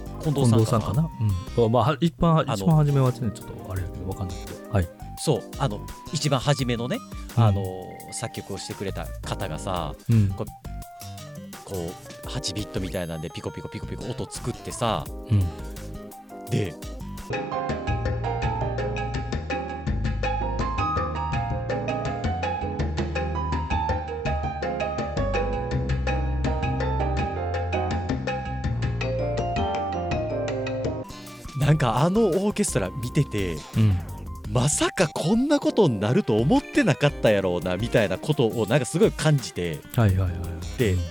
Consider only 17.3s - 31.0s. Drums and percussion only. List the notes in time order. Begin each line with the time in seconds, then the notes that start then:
17.33 cowbell, high conga, low agogo, claves
17.51 high conga
17.69 cowbell, high conga, low agogo
17.87 high conga, low conga, low agogo, claves
18.05 cowbell, high conga, low conga
18.24 high conga, low agogo
18.42 cowbell, high conga, low timbale, low agogo, claves
18.61 high conga
18.78 cowbell, high conga, low agogo
18.96 high conga, low agogo, claves
19.14 cowbell, high conga, low agogo
19.32 cowbell, high conga
19.50 cowbell, high conga, low agogo, claves
19.68 high conga, low agogo
19.87 cowbell, high conga, low timbale
20.04 cowbell, high conga, low agogo
20.23 cowbell, high conga, low agogo, claves
20.41 high conga
20.59 cowbell, high conga, low agogo
20.78 high conga, low conga, low agogo, claves
20.96 cowbell, high conga, low conga
21.14 high conga, low agogo
21.32 cowbell, high conga, low agogo, claves
21.50 high conga
21.69 cowbell, high conga, high timbale, low agogo
21.88 high conga, high timbale, low agogo, claves
22.05 cowbell, high conga, low agogo
22.24 cowbell, high conga
22.43 cowbell, high conga, low timbale, low agogo, claves
22.61 high conga, low agogo
22.79 cowbell, high conga, low timbale
22.97 cowbell, high conga, low timbale, low agogo
23.15 cowbell, high conga, low agogo, claves
23.35 high conga
23.52 cowbell, high conga, low agogo
23.70 high conga, low conga, low agogo, claves
23.89 cowbell, high conga, low conga
24.07 high conga, low agogo
24.25 cowbell, high conga, low agogo, claves
24.43 high conga
24.62 cowbell, high conga, low agogo
24.80 high conga, low agogo, claves
24.98 cowbell, high conga, low agogo
25.17 cowbell, high conga
25.34 cowbell, high conga, low agogo, claves
25.53 high conga, low agogo
25.71 cowbell, high conga, low timbale
25.89 cowbell, high conga, low agogo
26.07 cowbell, low agogo, claves
26.26 high conga
26.44 cowbell, high conga, low agogo
26.63 high conga, low conga, low agogo, claves
26.80 cowbell, high conga
26.99 high conga, low agogo
27.17 cowbell, high conga, low timbale, low agogo, claves
27.54 cowbell, high conga, low agogo
27.73 high conga, low agogo, claves
27.91 cowbell, high conga, low agogo
28.09 cowbell, high conga
28.27 cowbell, high conga, low agogo, claves
28.45 high conga, low agogo
28.64 cowbell, high conga
28.82 cowbell, high conga, low agogo
29.01 high bongo, high conga, high timbale, claves
29.19 high bongo, high conga
29.37 high bongo, high conga, high timbale
29.56 high bongo, high conga, low conga, high timbale, claves
29.75 high bongo, high conga
29.93 high conga, high timbale
30.11 high bongo, low bongo, high conga, high timbale, low timbale, claves
30.30 high bongo
30.48 high bongo, high conga, high timbale
30.67 high bongo, high conga, high timbale, claves
30.84 high bongo, high conga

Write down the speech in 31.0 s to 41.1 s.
なんかあのオーケストラ見ててうん。まさかこんなことになると思ってなかったやろうなみたいなことをなんかすごい感じてはいはいはいで